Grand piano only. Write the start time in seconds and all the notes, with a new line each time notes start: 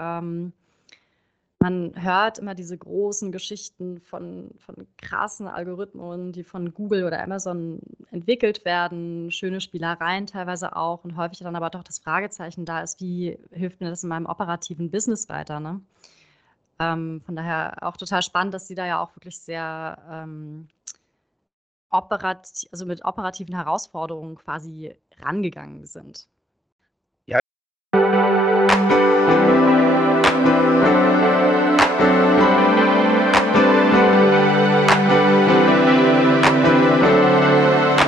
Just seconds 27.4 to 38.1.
28.89 G3 D4 B4 F#5
29.27 E3 C4 D4
29.31 B4
30.44 E3 C4 D4 B4
30.82 F#3 C4 D4 A4
31.99 F#3 C4 D4 A4
32.36 G3 C4 D4
32.40 B5
33.54 G3 C4 D4 B4
33.91 G3 D4 B4 F#5
35.08 G3 D4 B4 F#5
35.46 E3 C4 D4 B4
36.63 E3 C4 D4 B4
37.01 F#3 C4 D4 A4